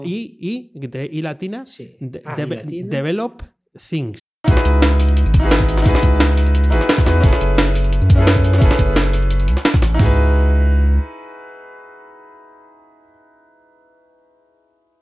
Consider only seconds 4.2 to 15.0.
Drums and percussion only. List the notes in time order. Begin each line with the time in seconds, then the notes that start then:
4.48 kick, closed hi-hat
4.57 snare, tambourine
4.65 closed hi-hat, tambourine
4.82 snare, closed hi-hat
5.00 open hi-hat, tambourine
5.09 closed hi-hat
5.17 closed hi-hat
5.26 tambourine
5.34 kick, closed hi-hat, tambourine
5.51 snare, closed hi-hat
5.60 kick, tambourine
5.69 open hi-hat, tambourine
5.78 snare
5.86 kick, closed hi-hat
5.95 snare, tambourine
6.03 kick, closed hi-hat, tambourine
6.20 snare, closed hi-hat
6.37 open hi-hat, tambourine
6.47 closed hi-hat
6.55 closed hi-hat
6.64 closed hi-hat, tambourine
6.72 closed hi-hat, tambourine
6.81 snare
6.89 snare, closed hi-hat
6.98 kick, snare, tambourine
7.06 snare, open hi-hat, tambourine
7.24 kick, closed hi-hat
7.33 snare, tambourine
7.41 closed hi-hat, tambourine
7.58 snare, closed hi-hat
7.75 open hi-hat, tambourine
7.84 closed hi-hat
7.93 closed hi-hat
8.02 tambourine
8.10 kick, closed hi-hat, tambourine
8.27 snare, closed hi-hat
8.36 kick, tambourine
8.44 open hi-hat, tambourine
8.53 snare
8.62 kick, closed hi-hat
8.71 snare, tambourine
8.79 kick, closed hi-hat, tambourine
8.96 snare, closed hi-hat
9.13 open hi-hat, tambourine
9.22 closed hi-hat
9.31 closed hi-hat
9.40 closed hi-hat, tambourine
9.48 closed hi-hat, tambourine
9.57 snare
9.65 snare, closed hi-hat
9.74 kick, snare, tambourine
9.82 snare, open hi-hat, tambourine
9.99 kick, floor tom, open hi-hat